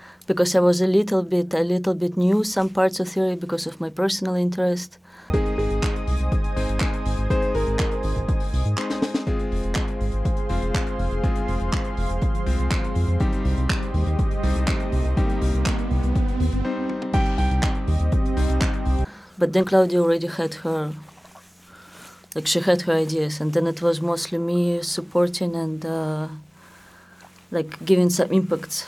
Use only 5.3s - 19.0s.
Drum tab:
CC |----------------|----------------|----------------|----------------|
HH |xxoxxxoxxxoxxxox|xxoxxxoxxooxxxox|xxoxxxoxxxoxxxox|xxoxxxoxxxoxxxox|
CP |----x-------x---|----x-------x---|----x-------x---|----x-------x---|
SD |----------------|-------------ooo|----------------|----------------|
T1 |----------------|----------------|----------------|----------------|
T2 |----------------|----------------|----------------|----------------|
BD |o---o---o---o---|o---o--oo-------|o---o---o---o---|o---o---o---o---|

CC |----------------|----------------|x---------------|
HH |xxoxxxoxxxoxxxox|xxoxxxoxxxox----|xxoxxxoxxxoxxxox|
CP |----x-------x---|----x-----------|----x-------x---|
SD |----------------|----------------|----------------|
T1 |----------------|--------------o-|----------------|
T2 |----------------|---------------o|----------------|
BD |o---o---o---o---|o---o---o-------|o---o---o---o---|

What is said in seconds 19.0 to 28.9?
But then Claudia already had her, like she had her ideas, and then it was mostly me supporting and uh, like giving some impacts.